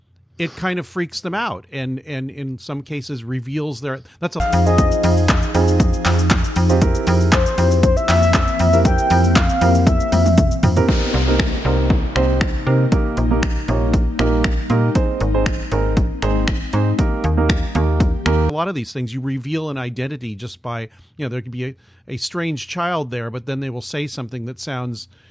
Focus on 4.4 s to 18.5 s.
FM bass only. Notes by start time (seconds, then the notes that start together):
4.53 F2
5.04 F2
5.54 F2
6.05 F2
6.56 F2
7.07 F2
7.58 F2
8.09 F2
8.60 F2
9.10 F2
9.61 F2
10.12 F2
10.63 F2
11.14 C2
11.65 C2
12.16 C2
12.67 C3
13.17 A#1
13.68 A#1
14.19 A#1
14.70 A#2
15.21 G#1
15.72 G#1
16.22 G#1
16.73 G#2
17.24 D#2
17.75 D#2
18.26 D#2